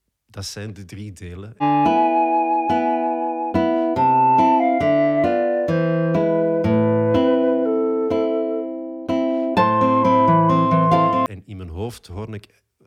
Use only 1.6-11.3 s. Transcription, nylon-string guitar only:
1.60 1.84 D3 soft
1.85 2.66 B3 soft
1.85 2.66 E4 soft
2.69 3.50 B3 soft
2.69 3.51 E4 soft
3.54 3.93 B3 soft
3.54 3.93 E4 soft
3.96 4.37 C3 soft
4.38 4.77 C4 soft
4.38 4.77 E4 soft
4.80 5.23 D3 soft
5.23 5.65 B3 soft
5.23 5.65 F4 soft
5.68 6.14 E3 soft
6.14 6.60 G#3 soft
6.14 6.61 E4 soft
6.64 7.13 A2 soft
7.14 8.07 C4 soft
7.14 8.07 E4 soft
8.10 9.05 C4 soft
8.10 9.05 E4 soft
9.08 9.55 C4 soft
9.08 9.55 E4 soft
9.57 11.26 A2 soft
9.57 10.88 C5 soft
9.57 10.87 A5 medium
9.81 10.03 C4 soft
10.04 10.25 C4 soft
10.04 10.25 E4 soft
10.28 10.63 E3 soft
10.49 10.84 C4 soft
10.71 11.05 E3 soft
10.91 11.11 C4 soft
10.91 11.11 E4 soft
10.91 11.26 A4 soft
10.91 11.26 F5 medium
11.13 11.26 C4 soft

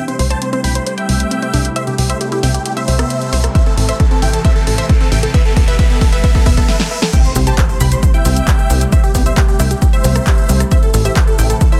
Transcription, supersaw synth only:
0.08 0.15 C5 medium
0.19 0.27 C5 medium
0.31 0.38 C5 medium
0.31 0.38 A5 medium
0.42 0.49 C5 medium
0.53 0.60 C5 medium
0.64 0.71 G5 medium
0.64 0.71 B5 medium
0.75 0.83 C5 medium
0.87 0.94 C5 medium
0.98 1.67 E5 medium
0.98 1.67 G5 loud
1.76 1.83 C5 medium
1.76 1.83 E5 loud
1.87 1.95 G4 medium
1.98 2.06 G4 medium
2.10 2.17 C5 medium
2.10 2.17 E5 medium
2.21 2.28 G4 medium
2.32 2.39 G4 medium
2.43 2.50 E5 medium
2.43 2.50 G5 medium
2.54 2.62 G4 medium
2.65 2.73 G4 medium
2.77 3.46 C5 medium
2.77 3.46 E5 loud
3.55 3.62 C5 medium
3.55 3.62 E5 medium
3.66 3.74 A4 medium
3.77 3.85 A4 medium
3.89 3.96 C5 medium
3.89 3.96 E5 medium
4.00 4.07 A4 medium
4.11 4.18 A4 medium
4.22 4.29 E5 medium
4.22 4.29 G5 medium
4.33 4.41 A4 medium
4.45 4.52 C5 medium
4.45 4.52 E5 medium
4.56 4.63 A4 medium
4.67 4.74 A4 medium
4.78 4.85 C5 medium
4.78 4.85 E5 loud
4.89 4.97 A4 medium
5.00 5.08 A4 medium
5.12 5.19 E5 medium
5.12 5.19 G5 medium
5.23 5.30 A4 medium
5.34 5.41 B4 medium
5.34 5.41 E5 loud
5.45 5.53 A4 medium
5.56 5.64 A4 medium
5.68 5.75 B4 medium
5.68 5.75 E5 medium
5.79 5.86 B4 medium
5.79 5.86 E5 loud
5.90 5.97 A4 medium
6.01 6.09 A4 medium
6.12 6.20 B4 medium
6.12 6.20 E5 medium
6.24 6.31 B4 medium
6.24 6.31 E5 loud
6.35 6.42 A4 medium
6.46 6.53 B4 medium
6.46 6.53 E5 loud
6.57 6.65 A4 medium
6.69 6.76 B4 medium
6.69 6.76 E5 loud
6.80 6.87 A4 medium
6.91 6.98 B4 medium
6.91 6.98 E5 loud
7.02 7.09 A4 medium
7.13 7.21 E5 medium
7.13 7.21 G5 loud
7.25 7.32 C5 medium
7.36 7.43 C5 medium
7.47 7.54 C5 medium
7.47 7.54 A5 medium
7.58 7.65 C5 medium
7.69 7.77 C5 medium
7.81 7.88 G5 medium
7.81 7.88 B5 medium
7.92 7.99 C5 medium
8.03 8.10 C5 medium
8.14 8.83 E5 medium
8.14 8.83 G5 loud
8.92 9.00 C5 medium
8.92 9.00 E5 loud
9.04 9.11 G4 medium
9.15 9.22 G4 medium
9.26 9.33 C5 medium
9.26 9.33 E5 medium
9.37 9.44 G4 medium
9.48 9.56 G4 medium
9.60 9.67 E5 medium
9.60 9.67 G5 medium
9.71 9.78 G4 medium
9.82 9.89 G4 medium
9.93 10.62 C5 medium
9.93 10.62 E5 loud
10.71 10.79 C5 medium
10.71 10.79 E5 loud
10.83 10.90 A4 medium
10.94 11.01 A4 medium
11.05 11.12 C5 medium
11.05 11.12 E5 loud
11.16 11.24 A4 medium
11.28 11.35 A4 medium
11.39 11.46 E5 medium
11.39 11.46 G5 medium
11.50 11.57 A4 medium
11.61 11.68 A4 medium
11.72 11.79 C5 medium
11.72 11.79 E5 loud

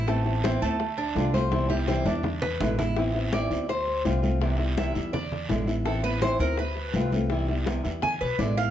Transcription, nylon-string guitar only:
0.07 0.25 E3 medium
0.07 0.25 B3 medium
0.07 0.25 C4 medium
0.07 0.23 E4 medium
0.24 0.43 B3 soft
0.24 0.43 C4 soft
0.24 0.42 E4 soft
0.43 0.61 E3 medium
0.43 0.61 B3 medium
0.43 0.61 C4 medium
0.43 0.60 E4 medium
0.61 0.79 B3 soft
0.61 0.78 C4 soft
0.61 0.79 E4 soft
0.79 muted nylon-string guitar stroke medium
1.15 1.33 D3 medium
1.15 1.33 A3 medium
1.15 1.32 C4 medium
1.15 1.32 F4 medium
1.33 1.51 A3 soft
1.33 1.51 C4 soft
1.33 1.51 F4 soft
1.51 1.69 C3 medium
1.51 1.69 E3 medium
1.51 1.69 G3 medium
1.51 1.69 B3 medium
1.51 1.68 E4 medium
1.69 1.87 G3 soft
1.69 1.87 B3 soft
1.69 1.87 E4 medium
1.88 2.05 C3 medium
1.88 2.05 E3 medium
1.88 2.06 G3 medium
1.88 2.05 B3 medium
1.88 2.04 E4 medium
2.06 2.24 G3 soft
2.06 2.23 B3 soft
2.06 2.23 E4 soft
2.24 muted nylon-string guitar stroke medium
2.60 2.78 B2 medium
2.60 2.78 D3 medium
2.60 2.79 G#3 medium
2.60 2.78 B3 medium
2.60 2.77 E4 medium
2.78 2.97 G#3 soft
2.78 2.96 B3 soft
2.78 2.96 E4 soft
2.97 3.14 E3 medium
2.97 3.14 B3 medium
2.97 3.14 C4 medium
2.97 3.13 E4 medium
3.14 3.32 B3 soft
3.14 3.32 C4 soft
3.14 3.32 E4 medium
3.32 3.50 E3 medium
3.32 3.50 B3 medium
3.32 3.50 C4 medium
3.32 3.49 E4 medium
3.50 3.68 B3 soft
3.50 3.68 C4 soft
3.50 3.68 E4 medium
3.69 muted nylon-string guitar stroke medium
4.04 4.22 D3 medium
4.04 4.23 A3 medium
4.04 4.23 C4 medium
4.04 4.21 F4 medium
4.23 4.41 A3 soft
4.23 4.41 C4 soft
4.23 4.40 F4 soft
4.40 4.58 C3 medium
4.40 4.58 E3 medium
4.40 4.59 G3 medium
4.40 4.58 B3 medium
4.40 4.57 E4 medium
4.58 4.77 G3 soft
4.58 4.77 B3 soft
4.58 4.76 E4 medium
4.77 4.94 C3 medium
4.77 4.95 E3 medium
4.77 4.95 G3 medium
4.77 4.95 B3 medium
4.77 4.93 E4 medium
4.95 5.13 G3 soft
4.95 5.12 B3 soft
4.95 5.12 E4 medium
5.13 muted nylon-string guitar stroke medium
5.48 5.66 B2 medium
5.48 5.67 D3 medium
5.48 5.67 G#3 medium
5.48 5.67 B3 medium
5.48 5.66 E4 medium
5.67 5.86 G#3 soft
5.67 5.85 B3 soft
5.67 5.85 E4 soft
5.85 6.03 E3 medium
5.85 6.03 B3 medium
5.85 6.03 C4 medium
5.85 6.02 E4 medium
6.03 6.21 B3 soft
6.03 6.21 C4 soft
6.03 6.21 E4 medium
6.21 6.39 E3 medium
6.21 6.40 B3 medium
6.21 6.39 C4 medium
6.21 6.39 E4 medium
6.40 6.58 B3 soft
6.40 6.58 C4 soft
6.40 6.57 E4 medium
6.59 muted nylon-string guitar stroke medium
6.94 7.12 D3 medium
6.94 7.12 A3 medium
6.94 7.12 C4 medium
6.94 7.11 F4 medium
7.12 7.31 A3 soft
7.12 7.30 C4 soft
7.12 7.30 F4 soft
7.30 7.48 C3 medium
7.30 7.48 E3 medium
7.30 7.48 G3 medium
7.30 7.48 B3 medium
7.30 7.48 E4 medium
7.49 7.67 G3 soft
7.49 7.66 B3 soft
7.49 7.66 E4 medium
7.66 7.84 C3 medium
7.66 7.84 E3 medium
7.66 7.85 G3 medium
7.66 7.84 B3 medium
7.66 7.83 E4 medium
7.84 8.03 G3 soft
7.84 8.02 B3 soft
7.84 8.02 E4 soft
8.03 muted nylon-string guitar stroke medium
8.39 8.56 B2 medium
8.39 8.57 D3 medium
8.39 8.57 G#3 medium
8.39 8.57 B3 medium
8.39 8.56 E4 medium
8.57 8.70 G#3 soft
8.57 8.70 B3 soft
8.57 8.70 E4 soft

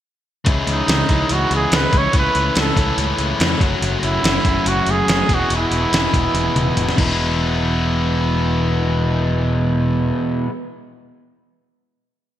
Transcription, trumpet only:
0.67 1.34 D#4 medium
1.32 1.52 F#4 medium
1.55 1.77 G#4 medium
1.75 1.99 B4 medium
1.98 2.17 C#5 medium
2.18 2.55 B4 medium
2.60 2.97 A4 medium
4.03 4.70 E4 medium
4.68 4.92 F#4 medium
4.91 5.36 G#4 loud
5.34 5.53 F#4 medium
5.56 6.75 E4 medium

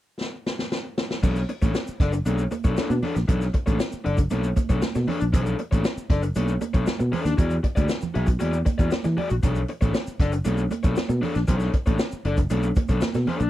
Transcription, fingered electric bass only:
1.23 1.44 B1 loud
1.63 1.72 A1 medium
1.89 muted fingered electric bass stroke soft
2.00 2.20 F#1 medium
2.26 2.46 B1 medium
2.65 2.75 B1 medium
2.90 3.00 B2 loud
3.16 3.26 A#1 medium
3.29 3.49 B1 loud
3.68 3.78 A1 medium
3.93 muted fingered electric bass stroke soft
4.06 4.26 F#1 medium
4.32 4.52 B1 medium
4.70 4.80 B1 loud
4.96 5.05 B2 medium
5.22 5.34 A#1 loud
5.34 5.54 B1 loud
5.72 5.82 A1 medium
5.97 muted fingered electric bass stroke soft
6.10 6.30 F#1 medium
6.36 6.56 B1 medium
6.75 6.85 B1 loud
7.00 7.10 B2 loud
7.25 7.35 D#2 medium
7.38 7.59 E2 loud
7.77 7.87 D2 medium
8.03 muted fingered electric bass stroke soft
8.16 8.36 B1 medium
8.42 8.62 E2 medium
8.79 8.89 E2 medium
9.05 9.15 E3 medium
9.31 9.41 A#1 loud
9.44 9.64 B1 loud
9.82 9.92 A1 medium
10.08 muted fingered electric bass stroke soft
10.20 10.40 F#1 medium
10.46 10.66 B1 medium
10.85 10.95 B1 medium
11.09 11.20 B2 medium
11.36 11.46 A#1 loud
11.49 11.69 B1 loud
11.87 11.97 A1 medium
12.13 muted fingered electric bass stroke soft
12.25 12.45 F#1 medium
12.51 12.71 B1 medium
12.89 12.99 B1 medium
13.15 13.25 B2 medium
13.41 13.49 A#1 loud

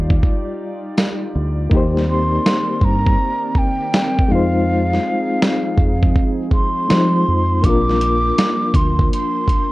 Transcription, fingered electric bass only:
0.00 0.19 D#2 loud
1.35 1.68 D2 medium
1.72 2.38 D#2 loud
2.82 3.15 G2 medium
4.32 4.97 F2 loud
5.78 6.11 F2 medium
6.91 7.23 F3 loud
7.28 7.61 F2 loud
7.64 8.30 A#1 loud
8.74 9.08 D2 medium

